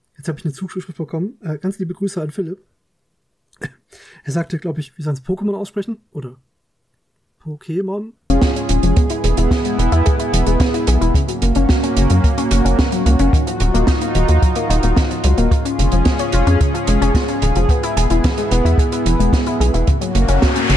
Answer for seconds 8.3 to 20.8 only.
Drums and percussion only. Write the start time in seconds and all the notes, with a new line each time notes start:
8.42 kick, snare, closed hi-hat
8.56 closed hi-hat
8.69 closed hi-hat
8.83 closed hi-hat
8.96 kick, closed hi-hat
9.10 closed hi-hat
9.24 closed hi-hat
9.37 closed hi-hat
9.51 kick, snare, closed hi-hat
9.65 closed hi-hat
9.79 closed hi-hat
9.92 closed hi-hat
10.06 kick, closed hi-hat
10.19 closed hi-hat
10.34 closed hi-hat
10.46 closed hi-hat
10.60 kick, snare, closed hi-hat
10.74 closed hi-hat
10.87 closed hi-hat
11.02 closed hi-hat
11.14 kick, closed hi-hat
11.28 closed hi-hat
11.42 closed hi-hat
11.55 closed hi-hat
11.69 kick, snare, closed hi-hat
11.83 closed hi-hat
11.97 closed hi-hat
12.10 closed hi-hat
12.24 kick, closed hi-hat
12.38 closed hi-hat
12.51 closed hi-hat
12.66 closed hi-hat
12.79 kick, snare, closed hi-hat
12.92 closed hi-hat
13.06 closed hi-hat
13.19 closed hi-hat
13.33 kick, closed hi-hat
13.47 closed hi-hat
13.60 closed hi-hat
13.75 closed hi-hat
13.87 kick, snare, closed hi-hat
14.01 closed hi-hat
14.15 closed hi-hat
14.28 closed hi-hat
14.43 kick, closed hi-hat
14.55 closed hi-hat
14.70 closed hi-hat
14.83 closed hi-hat
14.96 kick, snare, closed hi-hat
15.11 closed hi-hat
15.24 closed hi-hat
15.38 closed hi-hat
15.51 kick, closed hi-hat
15.65 closed hi-hat
15.79 closed hi-hat
15.92 closed hi-hat
16.05 kick, snare, closed hi-hat
16.19 closed hi-hat
16.32 closed hi-hat
16.47 closed hi-hat
16.61 kick, closed hi-hat
16.75 closed hi-hat
16.87 closed hi-hat
17.02 closed hi-hat
17.15 kick, snare, closed hi-hat
17.28 closed hi-hat
17.42 closed hi-hat
17.55 closed hi-hat
17.69 kick, closed hi-hat
17.83 closed hi-hat
17.97 closed hi-hat
18.10 closed hi-hat
18.24 kick, snare, closed hi-hat
18.38 closed hi-hat
18.51 closed hi-hat
18.66 closed hi-hat
18.78 kick, closed hi-hat
18.92 closed hi-hat
19.06 closed hi-hat
19.20 closed hi-hat
19.33 kick, snare, closed hi-hat
19.46 closed hi-hat
19.61 closed hi-hat
19.74 closed hi-hat
19.87 kick, closed hi-hat
20.02 closed hi-hat
20.15 closed hi-hat
20.28 closed hi-hat
20.42 kick, snare, closed hi-hat
20.56 closed hi-hat
20.70 closed hi-hat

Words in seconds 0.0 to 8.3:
jetzt habe ich eine Zuschrift bekommen. Äh, ganz liebe Grüße an Philipp. Er sagte, glaube ich, wie soll es Pokémon aussprechen? Oder Pokémon?